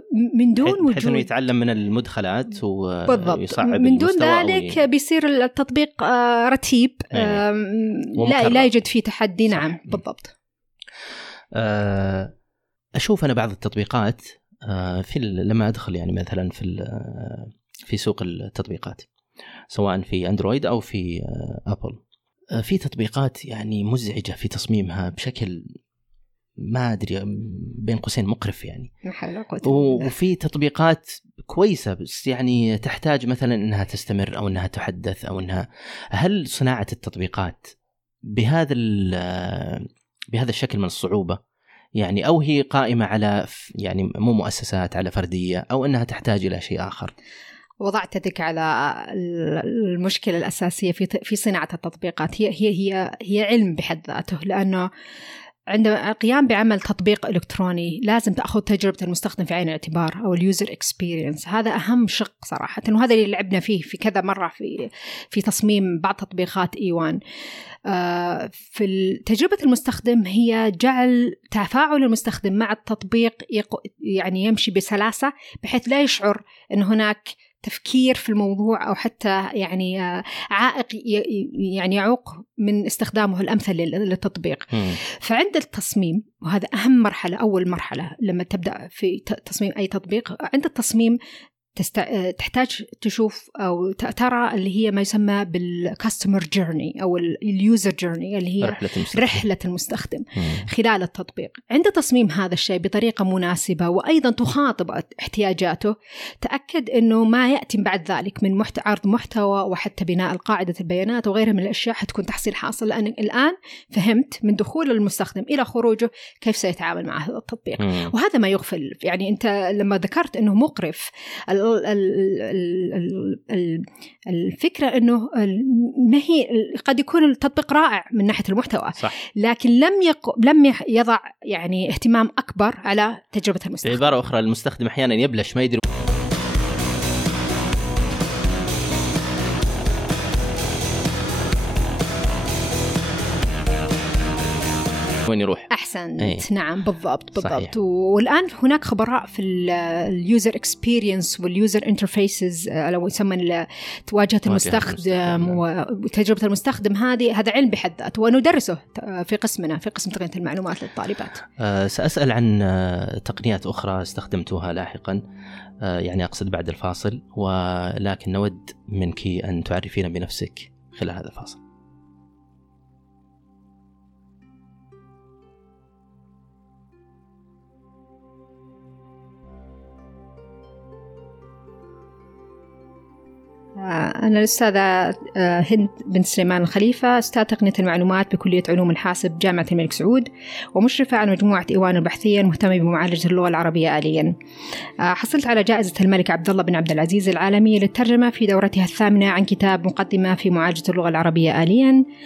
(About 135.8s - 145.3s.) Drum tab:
HH |x-x-x-x-x-x-x-x-|x-x-x-x-x-x-x-x-|x-x-x-x-x-x-x-x-|x-x-x-x-x-x-x-x-|
SD |----o-------o---|---oo-------o---|----o-------o---|----o-------o---|
BD |o-o---o---------|o-o---o---------|o-o---o---------|o-o---o---------|

HH |x-x-x-x-x-x-x-x-|
SD |----o-------o---|
BD |o-o---o---------|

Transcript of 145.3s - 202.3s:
وين يروح أحسنت إيه. نعم بالضبط صحيح. بالضبط والآن هناك خبراء في ال user experience وال user interfaces لو يسمى ال- واجهه واجهة المستخدم. وتجربه المستخدم هذه هذا علم بحد ذاته وندرسه في قسمنا في قسم تقنية المعلومات للطالبات آه، سأسأل عن آه، تقنيات أخرى استخدمتها لاحقا. آه، يعني أقصد بعد الفاصل ولكن نود منك أن تعرفين بنفسك خلال هذا الفاصل. أنا الأستاذة آه، هند بنت سليمان الخليفة أستاذ تقنية المعلومات بكلية علوم الحاسب جامعة الملك سعود ومشرفة على مجموعة إيوان البحثية المهتمة بمعالجة اللغة العربية آليا. آه، حصلت على جائزة الملك عبد الله بن عبد العزيز العالمية للترجمة في دورتها الثامنة عن كتاب مقدمة في معالجة اللغة العربية آليا.